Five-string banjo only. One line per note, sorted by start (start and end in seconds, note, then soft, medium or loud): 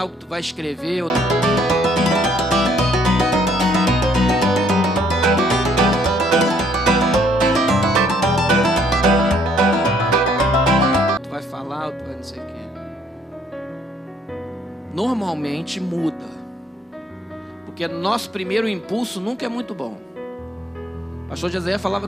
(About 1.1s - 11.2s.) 1.10 1.40 G3 medium
1.10 1.27 E4 medium
1.15 1.57 B3 medium
1.30 1.67 E4 medium
1.43 1.82 G4 medium
1.58 1.84 B3 medium
1.70 2.09 E3 medium
1.85 2.24 B3 medium
1.97 2.36 E4 medium
2.12 2.49 G3 medium
2.24 2.66 B3 medium
2.39 2.76 E4 soft
2.52 2.79 G4 medium
2.66 2.79 B3 medium
2.79 2.93 B3 medium
2.93 3.06 B3 medium
3.06 3.20 B3 medium
3.20 3.48 B3 medium
3.33 3.59 D#4 medium
3.48 3.75 B3 medium
3.60 3.99 D#4 medium
3.75 3.87 B3 medium
3.88 4.14 B3 medium
4.02 4.29 D#4 medium
4.15 4.42 B3 medium
4.30 4.56 D#4 medium
4.42 4.70 B3 medium
4.57 4.83 D#4 medium
4.70 4.96 B3 medium
4.84 4.96 D#4 medium
4.97 5.35 G3 medium
5.11 5.48 B3 medium
5.24 5.65 E4 medium
5.39 5.75 G4 medium
5.51 5.90 B3 medium
5.66 6.20 E4 soft
5.78 6.17 G4 medium
5.93 6.30 B3 medium
6.06 6.32 G3 medium
6.20 6.47 E4 medium
6.33 6.71 G3 medium
6.47 7.01 E4 medium
6.60 6.98 B3 medium
6.74 7.11 G4 medium
6.87 7.14 G3 medium
7.02 7.41 E4 medium
7.14 7.53 A3 medium
7.42 7.83 E4 medium
7.56 7.93 G4 medium
7.69 8.07 C4 medium
7.83 8.64 E4 medium
7.96 8.23 G4 medium
8.10 8.23 C4 medium
8.23 8.49 G3 medium
8.50 8.89 G3 medium
8.65 9.01 E4 medium
8.77 9.16 B3 medium
8.92 9.29 G4 medium
9.04 9.31 G3 medium
9.19 9.30 E4 medium
9.31 9.73 E4 medium
9.46 9.83 B3 medium
9.58 9.85 G3 medium
9.73 10.67 E4 medium
9.86 10.40 G3 medium
10.00 10.26 B3 medium
10.13 10.81 G4 medium
10.28 10.40 B3 medium
10.40 10.79 G3 medium
10.55 10.92 C4 medium
10.67 10.93 E4 medium
10.82 11.08 G4 medium
10.94 11.17 E4 medium
11.09 11.17 G4 medium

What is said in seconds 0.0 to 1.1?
o que tu vai escrever, ou